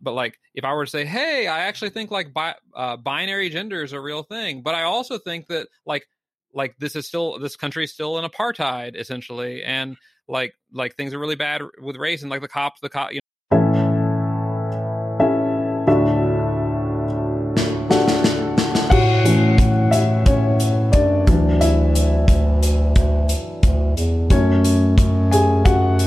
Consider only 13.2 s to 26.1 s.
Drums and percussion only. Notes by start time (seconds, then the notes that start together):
17.57 snare
17.91 snare
18.08 snare
18.24 snare
18.58 snare
18.75 snare
18.91 kick, crash
19.25 closed hi-hat
19.58 kick, closed hi-hat
19.92 closed hi-hat
20.26 kick, closed hi-hat
20.60 closed hi-hat
20.93 kick, closed hi-hat
21.27 kick, closed hi-hat
21.61 closed hi-hat
21.95 closed hi-hat
22.28 kick, closed hi-hat
22.63 closed hi-hat
22.96 kick, closed hi-hat
23.29 closed hi-hat
23.63 kick, closed hi-hat
23.97 closed hi-hat
24.30 kick, closed hi-hat
24.64 closed hi-hat
24.98 kick, closed hi-hat
25.32 closed hi-hat
25.65 kick, closed hi-hat
25.99 closed hi-hat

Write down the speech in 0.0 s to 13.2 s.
But like, if I were to say, hey, I actually think like bi- uh, binary gender is a real thing, but I also think that like, like this is still this country is still in apartheid essentially, and like like things are really bad with race and like the cops the cop you